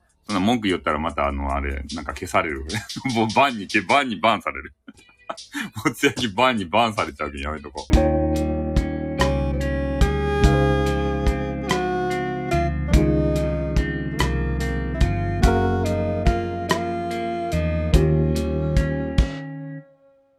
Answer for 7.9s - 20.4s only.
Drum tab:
CC |------|------|------|------|
HH |xxxxxx|xxxxxx|xxxxxx|xxxxxx|
SD |---r--|---r--|---r--|---r--|
BD |o-o--o|o-o---|o-o--o|o-o---|

CC |---x--|
HH |xxx---|
SD |------|
BD |o-oo--|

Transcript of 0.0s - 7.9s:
そんな文句言ったらまたあの、あれ、なんか消される。もうバンに、バンにバンされる。もつ焼きバンにバンされちゃうけどやめとこう。